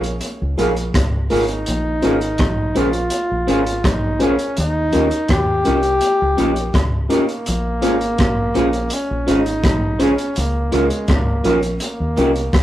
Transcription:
Already playing: A#1 C#4
0.03 closed hi-hat
0.21 closed hi-hat
0.42 C#2
0.58 A#1 A#3 D#4 F4 G#4 A#4 C#5, closed hi-hat
0.77 closed hi-hat
0.94 C#2, kick, cross-stick, closed hi-hat
1.30 G#1 A#3 D#4 F4 G#4 A#4 C#5, open hi-hat
1.48 closed hi-hat
1.66 A#1, closed hi-hat
2.02 G#1 A#3 C#4 F4 G#4 C5 C#5, closed hi-hat
2.21 closed hi-hat
2.38 A#1, kick, cross-stick, closed hi-hat
2.75 A#1 A#3 C#4 F4 G#4 C5 C#5, closed hi-hat
2.93 G#4 C5, closed hi-hat
3.10 closed hi-hat
3.31 A#1
3.47 G#1 A#3 C#4 F4 G#4 C5 C#5, closed hi-hat
3.67 closed hi-hat
3.84 A#1 D#4, kick, cross-stick, closed hi-hat
4.19 A#3 C#4 F4 G#4 C5 C#5, closed hi-hat
4.39 closed hi-hat
4.57 D#2 D#4, closed hi-hat
4.92 D#2 A#3 C#4 D#4 F4 G4 A#4 C#5, closed hi-hat
5.11 closed hi-hat
5.29 D#2 G4, kick, cross-stick, closed hi-hat
5.64 C2 A#3 C#4 D#4 F4 G4 A#4 C#5, closed hi-hat
5.83 closed hi-hat
6.01 closed hi-hat
6.22 C#2
6.37 A#1 A#3 C#4 D#4 F4 G4 A#4 C#5, closed hi-hat
6.56 closed hi-hat
6.74 C#2, kick, cross-stick, closed hi-hat
7.09 A#3 C#4 D#4 F4 G4 A#4 C#5, closed hi-hat
7.29 closed hi-hat
7.46 A#1, closed hi-hat
7.82 G#1 C#4 F4 G#4 C5 C#5, closed hi-hat
8.01 closed hi-hat
8.18 A#1, kick, cross-stick, closed hi-hat
8.54 A#1 C#4 F4 G#4 C5 C#5, closed hi-hat
8.73 G#4 C5, closed hi-hat
8.90 C#4, closed hi-hat
9.11 A#1
9.27 G#1 C#4 D#4 F4 G#4 C5 C#5, closed hi-hat
9.46 closed hi-hat
9.64 A#1, kick, cross-stick, closed hi-hat
9.99 C#4 F4 G#4 C5 C#5, closed hi-hat
10.04 C#4
10.18 closed hi-hat
10.36 C#2 A#3, closed hi-hat
10.72 C#2 G#3 C#4 D#4 F4 G#4 A#4 C#5, closed hi-hat
10.90 closed hi-hat
11.08 C#2 A#3, kick, cross-stick, closed hi-hat
11.44 A#1 C#4 D#4 F4 G#4 A#4 C#5, closed hi-hat
11.63 G#4 A#4, closed hi-hat
11.80 A#3, closed hi-hat
12.00 D#2
12.17 C2 A#3 C#4 D#4 F4 G4 A#4 C#5, closed hi-hat
12.36 closed hi-hat
12.53 C#2, kick, cross-stick, closed hi-hat

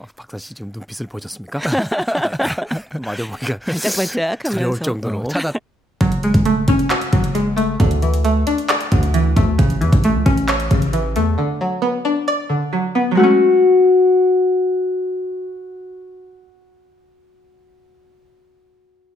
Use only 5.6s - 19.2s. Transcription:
6.01 F#1 F#3, kick, closed hi-hat
6.12 closed hi-hat
6.23 G#3, closed hi-hat
6.34 F#1, kick, closed hi-hat
6.45 A3, closed hi-hat
6.68 F#1 C#4, kick, closed hi-hat
6.79 closed hi-hat
6.90 F#4, clap, closed hi-hat
7.01 closed hi-hat
7.12 F#1 F#3, kick, closed hi-hat
7.24 closed hi-hat
7.35 G#3, closed hi-hat
7.56 A3, closed hi-hat
7.80 D2 D3, kick, closed hi-hat
7.91 closed hi-hat
8.02 E3, closed hi-hat
8.14 closed hi-hat
8.24 A3, closed hi-hat
8.47 D4, closed hi-hat
8.58 closed hi-hat
8.69 D5, clap, closed hi-hat
8.81 closed hi-hat
8.92 D2 D3, kick, closed hi-hat
9.03 closed hi-hat
9.14 E3, closed hi-hat
9.36 D2 A3, kick, closed hi-hat
9.58 A1 C#3, kick, closed hi-hat
9.70 closed hi-hat
9.81 E2 E3, closed hi-hat
9.92 A1, kick, closed hi-hat
10.04 A3, closed hi-hat
10.15 C#2
10.26 A1 C#4, kick, closed hi-hat
10.37 closed hi-hat
10.48 C#5, clap, closed hi-hat
10.60 closed hi-hat
10.71 A1 C#3, kick, closed hi-hat
10.82 closed hi-hat
10.93 E3, closed hi-hat
11.16 E2 A3, closed hi-hat
11.38 D3
11.61 F#3
11.82 B3
12.05 D4
12.28 D5
12.49 D3
12.73 F#3
12.95 B3
13.11 F#3 G#3
13.17 A3 F#4
13.23 C#4

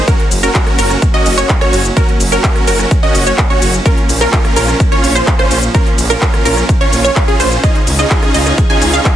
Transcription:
Already playing: A#3 C#4
0.08 F#3 C#4 F#4 A#4, kick, closed hi-hat, shaker
0.20 closed hi-hat
0.31 F#1, open hi-hat, ride, shaker
0.43 C#4 F#4 A#4, closed hi-hat, shaker
0.55 kick, clap, closed hi-hat, shaker
0.67 cross-stick, closed hi-hat
0.79 F#1 C#4 F#4 A#4, open hi-hat, ride, shaker
0.90 cross-stick, closed hi-hat, shaker
1.02 kick, closed hi-hat, shaker
1.14 C#4 F#4 D#5, closed hi-hat
1.26 F#1, open hi-hat, ride, shaker
1.38 C#4 F#4 C#5, shaker
1.49 kick, clap, closed hi-hat, shaker
1.61 C#4 F#4 C#5, cross-stick, closed hi-hat
1.73 F#1, open hi-hat, ride, shaker
1.85 closed hi-hat, shaker
1.97 C#4 F#4 A#4, kick, closed hi-hat, shaker
2.09 closed hi-hat
2.20 F#1, open hi-hat, ride, shaker
2.32 C#4 F#4 A#4, closed hi-hat, shaker
2.44 kick, clap, closed hi-hat, shaker
2.56 cross-stick, closed hi-hat
2.68 F#1 C#4 F#4 A#4, open hi-hat, ride, shaker
2.79 cross-stick, closed hi-hat, shaker
2.91 kick, closed hi-hat, shaker
3.03 C#4 F#4 D#5, closed hi-hat
3.15 F#1, open hi-hat, ride, shaker
3.27 C#4 F#4 C#5, closed hi-hat, shaker
3.38 kick, clap, closed hi-hat, shaker
3.50 C#4 F#4 C#5, closed hi-hat
3.62 F#1, open hi-hat, ride, shaker
3.74 closed hi-hat, shaker
3.86 F3 C#4 F4 A#4, kick, closed hi-hat, shaker
3.97 closed hi-hat
4.09 A#1, open hi-hat, ride, shaker
4.21 C#4 F4 A#4, shaker
4.33 kick, clap, closed hi-hat, shaker
4.45 cross-stick, closed hi-hat
4.56 A#1 C#4 F4 A#4, open hi-hat, ride, shaker
4.68 cross-stick, closed hi-hat, shaker
4.80 kick, closed hi-hat, shaker
4.92 C#4 F4 C#5, closed hi-hat
5.04 A#1, open hi-hat, ride, shaker
5.15 C#4 F4 C5, closed hi-hat, shaker
5.27 kick, clap, closed hi-hat, shaker
5.39 C#4 F4 C5, cross-stick, closed hi-hat
5.51 A#1, open hi-hat, ride, shaker
5.63 closed hi-hat, shaker
5.75 C#4 F4 A#4, kick, closed hi-hat, shaker
5.86 closed hi-hat
5.98 A#1, open hi-hat, ride, shaker
6.10 C#4 F4 A#4, closed hi-hat, shaker
6.22 kick, clap, closed hi-hat, shaker
6.34 cross-stick, closed hi-hat
6.45 A#1 C#4 F4 A#4, open hi-hat, ride, shaker
6.57 cross-stick, shaker
6.69 kick, closed hi-hat, shaker
6.81 C#4 F4 C#5, closed hi-hat
6.93 A#1, open hi-hat, ride, shaker
7.04 C#4 F4 C#5, closed hi-hat, shaker
7.16 kick, clap, closed hi-hat, shaker
7.28 C#4 F4 G#4, closed hi-hat
7.40 A#1 C#4 F4 C5, open hi-hat, ride, shaker
7.52 closed hi-hat, shaker
7.63 C#3 C#4 D#4 F4 G#4 D#5, kick, closed hi-hat, shaker
7.75 closed hi-hat
7.87 C#2, open hi-hat, ride, shaker
7.99 C#4 D#4 F4 G#4 D#5, shaker
8.11 kick, clap, closed hi-hat, shaker
8.23 cross-stick, closed hi-hat
8.34 C#2 C#4 D#4 F4 G#4 D#5, open hi-hat, ride, shaker
8.46 cross-stick, closed hi-hat, shaker
8.58 kick, closed hi-hat, shaker
8.70 C#4 D#4 F4 G#4 G#5, closed hi-hat
8.82 C#2, open hi-hat, ride, shaker
8.93 C#4 D#4 F4 G#4 F5, closed hi-hat, shaker
9.05 kick, clap, closed hi-hat, shaker

